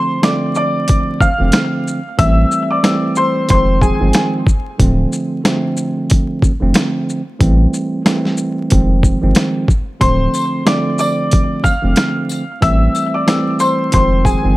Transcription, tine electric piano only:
Already playing: D3 F3 A3 C4
0.22 D3 F3 A3 C4
1.38 D3 F3 A3 C4
2.17 E3 G3 A3 C4
2.83 E3 G3 A3 C4
3.48 D#3 F3 G#3 C4
3.99 D#3 F3 G#3 C4
4.78 D3 F3 A3 C4
5.44 D3 F3 A3 C4
6.60 D3 F3 A3 C4
7.39 E3 G3 A3 C4
8.05 E3 G3 A3 C4
8.70 D#3 F3 G#3 C4
9.21 D#3 F3 G#3 C4
10.00 D3 F3 A3 C4
10.65 D3 F3 A3 C4
11.82 D3 F3 A3 C4
12.61 E3 G3 A3 C4
13.26 E3 G3 A3 C4
13.91 D#3 F3 G#3 C4
14.43 D#3 F3 G#3 C4

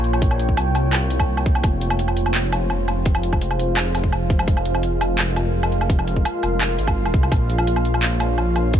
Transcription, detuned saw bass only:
Already playing: A#1
0.57 C2
1.64 F1
2.70 F1
3.41 F1
4.48 F1
5.54 F1
6.43 F1
6.79 G#1
7.14 C2
7.32 A#1
8.38 A#1

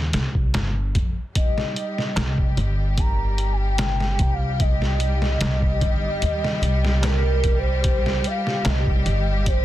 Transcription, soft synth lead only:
1.36 D#5
2.98 A#5
3.53 G5
4.33 F5
4.60 D#5
7.04 A#4
7.58 C5
8.27 F5
8.67 D#5
9.47 C5

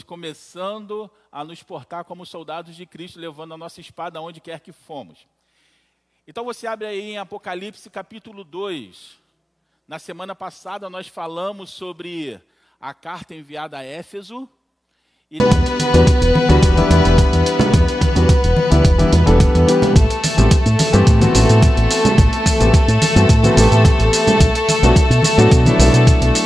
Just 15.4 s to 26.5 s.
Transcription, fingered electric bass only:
15.52 E2
15.94 E2
16.21 E1
16.49 D2
16.63 E1
16.90 E2
17.05 E1
17.33 E2
17.74 E2
18.16 E2
18.44 E1
18.72 D2
18.85 E1
19.13 E2
19.27 E1
19.55 E2
19.96 A1
20.38 A1
20.66 A2
20.93 G2
21.07 A2
21.35 A1
21.49 A2
21.77 A1
22.18 A1
22.60 A1
22.88 A2
23.16 G2
23.29 A2
23.57 A1
23.72 A2
23.99 A1
24.40 B1
24.83 B1
25.10 B2
25.38 A2
25.51 B2
25.79 B1
25.93 B2
26.21 B1

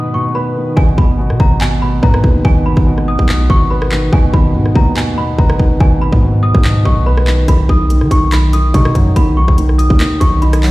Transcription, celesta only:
Already playing: D#6
0.14 C#6
0.35 B5
0.77 G#5
0.98 B5
1.40 A#5
1.61 G#5
1.82 B5
2.03 A#5
2.45 G#5
2.66 B5
3.08 D#6
3.50 C#6
3.70 B5
4.13 G#5
4.33 B5
4.76 A#5
4.97 G#5
5.18 B5
5.38 A#5
5.80 G#5
6.02 B5
6.43 D#6
6.86 C#6
7.06 B5
7.49 B5
7.70 D#6
8.11 C#6
8.32 B5
8.53 D#6
8.74 C#6
9.16 B5
9.37 C#6
9.78 D#6
10.20 C#6
10.42 B5

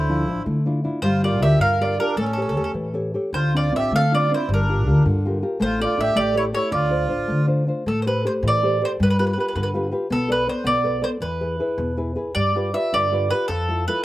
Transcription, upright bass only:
Already playing: D2
0.28 A1
0.46 D3
1.02 G1
1.41 D2
1.60 G2
2.16 A1
2.55 E2
2.74 A2
3.33 D2
3.73 A1
3.91 D3
4.49 G1
4.87 D2
5.05 G2
5.61 A1
5.98 A1
6.16 A1
6.72 D2
7.10 A1
7.30 D3
7.86 A2
8.43 A2
9.00 G2
9.55 G2
10.11 B1
10.65 B1
11.20 E2
11.78 E2
12.36 G2
12.93 G2
13.49 F2

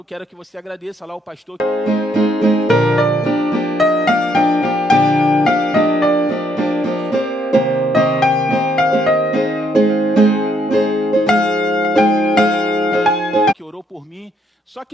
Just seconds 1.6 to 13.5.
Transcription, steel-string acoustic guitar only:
Already playing: G#3 C4 D#4 G#4
1.86 G#3 C4 D#4 G#4
2.14 G#3 C4 D#4 G#4
2.41 G#3 C4 D#4 G#4
2.69 A#2 D3 F3 A#3 D4 G4
3.24 F3 A#3 D4 G4
3.52 F3 A#3 D4 G4
4.07 F3 A#3 D4 G4
4.34 F3 A#3 D4 G4
4.62 F3 A#3 D4 G4
4.90 A#2 D3 F3 A#3 D4 G4
5.45 F3 A#3 D4 G4
5.73 F3 A#3 D4 G4
6.29 F3 A#3 D4 G4
6.57 F3 A#3 D4 G4
6.84 F3 A#3 D4 G4
7.12 A#3 C4 G4 C5
7.53 C3 D#3 A#3 C4 G4 C5
7.95 C3 D#3 A#3 C4 G4 C5
8.50 A#3 C4 G4 C5
8.92 A#3 C4 G4 C5
9.33 C4 D#4 G#4 C5
9.75 G#3 C4 D#4 G#4 C5
10.16 G#3 C4 D#4 G#4 C5
10.71 C4 D#4 G#4 C5
11.13 D#4 G#4 C5
11.26 F3 G#3 D#4 G#4 C5
11.95 F3 G#3 D#4 G#4 C5
12.36 F3 G#3 D#4 G#4 C5
12.92 F3 D#4 G#4 C5
13.33 D#4 G#4 C5
13.48 G2 F3 G3 A#3 D4 G4

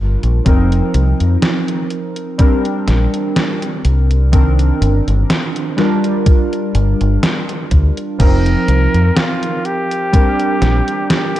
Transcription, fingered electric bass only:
Already playing: G1
0.23 A#1
0.46 F1
0.94 C2
1.20 F2
2.88 A#1
3.85 C2
4.81 G1
5.07 G1
6.75 G1
7.01 G1
7.71 D2
8.20 F1
8.68 C2
8.94 F2
10.62 A#1

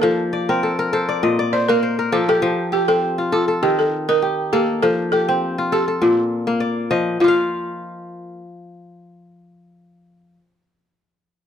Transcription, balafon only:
0.02 A4
1.53 D5
1.69 A#4
2.13 F4
2.29 A4
2.73 G4
2.88 A4
3.33 F4
3.63 G4
3.79 A4
4.09 A#4
4.53 G4
4.82 A4
5.12 A4
5.73 G4
6.03 F4
7.21 F4

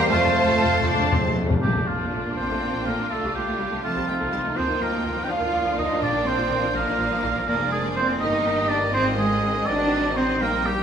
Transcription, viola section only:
0.10 A3 F4
0.85 D4
1.12 C4
1.38 A3
1.64 A#3 D4
1.76 A3
1.88 A#3
2.01 A#3
2.12 A3
2.25 A#3
2.37 A#3
2.50 A3
2.62 A#3
2.74 A#3
2.87 A3
3.00 A#3
3.12 A3
3.25 G3
3.36 A3
3.48 A3
3.60 G3
3.72 A3
3.83 A3 C4
3.96 G3
4.08 A3
4.19 A3
4.32 G3
4.44 A3
4.55 F3 A#3
4.69 D#3
4.80 F3
4.92 F3
5.03 D#3
5.16 F3
5.27 F3
5.40 D#3
5.52 F3
5.64 F3
5.77 D#3
5.90 F3
6.01 F3
6.14 D#3
6.26 F3
6.38 F3
6.49 D#3
6.62 F3
6.74 F3
6.86 D#3
6.98 F3
7.10 F3
7.23 D#3
7.35 F3
7.47 F3 A#3
8.20 D#3
8.94 G#3
9.67 F#3
10.41 G3

